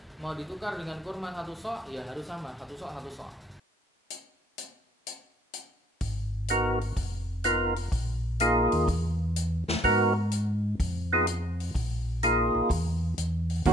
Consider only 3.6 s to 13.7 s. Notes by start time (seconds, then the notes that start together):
4.10 closed hi-hat
4.58 closed hi-hat
5.07 closed hi-hat
5.53 closed hi-hat
6.01 G#1, kick, open hi-hat
6.48 B3 D#4 F#4 A#4, closed hi-hat
6.81 open hi-hat
6.97 F1, kick, open hi-hat
7.44 B3 D#4 F4 A#4, closed hi-hat
7.76 open hi-hat
7.92 A#1, kick, open hi-hat
8.40 A#3 D#4 F4 G#4, closed hi-hat
8.72 D#2, open hi-hat
8.87 E2, kick, open hi-hat
9.36 closed hi-hat
9.68 E2, snare
9.84 G#2 B3 D#4 F#4 A#4, kick, open hi-hat
10.32 closed hi-hat
10.80 F2, kick, open hi-hat
11.13 B3 D#4 F4 G#4
11.27 closed hi-hat
11.60 open hi-hat
11.75 A#1, kick, open hi-hat
12.23 A#3 D#4 F4 G#4, closed hi-hat
12.55 A#1
12.70 E2, kick, open hi-hat
13.18 E2, closed hi-hat
13.50 open hi-hat
13.65 D#2 D#3 A#3 C#4 F#4, kick, open hi-hat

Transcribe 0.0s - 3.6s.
mau ditukar dengan kurma satu sok ya harus sama satu sok satu sok.